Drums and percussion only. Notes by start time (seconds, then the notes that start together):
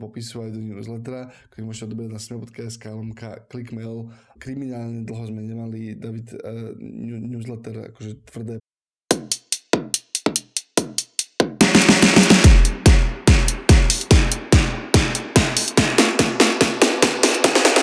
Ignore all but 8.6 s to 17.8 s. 9.11 kick, closed hi-hat
9.32 closed hi-hat
9.52 closed hi-hat
9.73 kick
9.94 closed hi-hat
10.15 closed hi-hat
10.26 kick
10.36 closed hi-hat
10.57 closed hi-hat
10.77 kick, closed hi-hat
10.98 closed hi-hat
11.19 closed hi-hat
11.40 kick
11.61 snare, closed hi-hat
11.75 snare
11.82 closed hi-hat
11.89 snare
11.93 kick
12.02 snare, closed hi-hat
12.14 kick, snare
12.23 closed hi-hat
12.30 snare
12.35 closed hi-hat
12.44 kick, snare, closed hi-hat
12.65 closed hi-hat
12.86 kick, snare, closed hi-hat
13.27 kick, snare, closed hi-hat
13.48 closed hi-hat
13.69 kick, snare, closed hi-hat
13.90 open hi-hat
14.01 closed hi-hat
14.11 kick, snare, closed hi-hat
14.32 closed hi-hat
14.52 kick, snare, closed hi-hat
14.94 kick, snare, closed hi-hat
15.15 closed hi-hat
15.36 kick, snare, closed hi-hat
15.57 open hi-hat
15.68 closed hi-hat
15.77 kick, snare, closed hi-hat
15.98 snare, closed hi-hat
16.19 kick, snare, closed hi-hat
16.40 snare
16.61 kick, snare, closed hi-hat
16.82 snare, closed hi-hat
17.02 kick, snare, closed hi-hat
17.23 snare, open hi-hat
17.35 closed hi-hat
17.44 kick, snare, closed hi-hat
17.55 snare
17.65 snare, closed hi-hat
17.76 snare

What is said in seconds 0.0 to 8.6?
popisu, aj do newslettera, ktorý môžete odobrať na sme.sk, lomka clickmail. Kriminálne dlho sme nemali David uh, newsletter, akože tvrdé